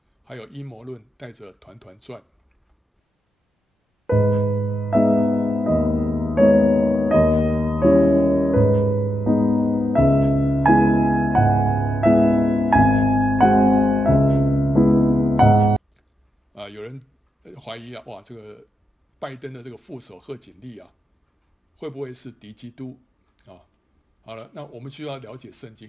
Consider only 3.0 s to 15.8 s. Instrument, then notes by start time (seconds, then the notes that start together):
grand piano
4.09 G#2 B4
4.93 G#3 B3 D#4 E5
5.66 D#2 D#5
6.37 G#3 B3 D#4 C#5
7.11 D#2 D#5
7.82 G3 C#4 E4 C#5
8.54 G#2 B4
9.26 G#3 B3 D#4
9.95 C#2 E5
10.66 G#3 B3 E4 G#5
11.35 G#2 F#5
12.03 G#3 B3 E4 E5
12.72 G#1 G#5
13.41 G#3 C4 F#4 F#5
14.06 C#2 E5
14.75 G#3 B3 E4
15.39 G#2 F#5